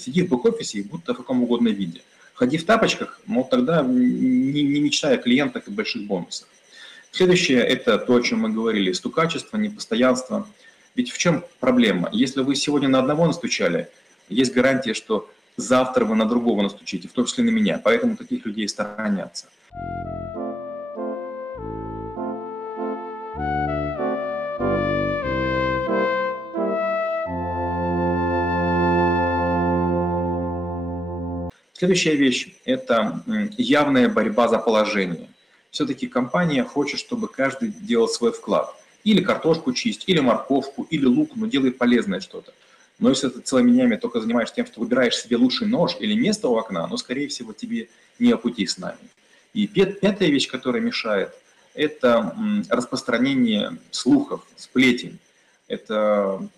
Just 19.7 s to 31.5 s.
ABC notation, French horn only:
X:1
M:3/4
L:1/8
Q:1/4=93
K:F
V:1 name="French horn"
z2 C2 C2 | z2 C2 C2 | z2 C2 =B,2 | z2 B,2 B,2 |
C6- | C6 |]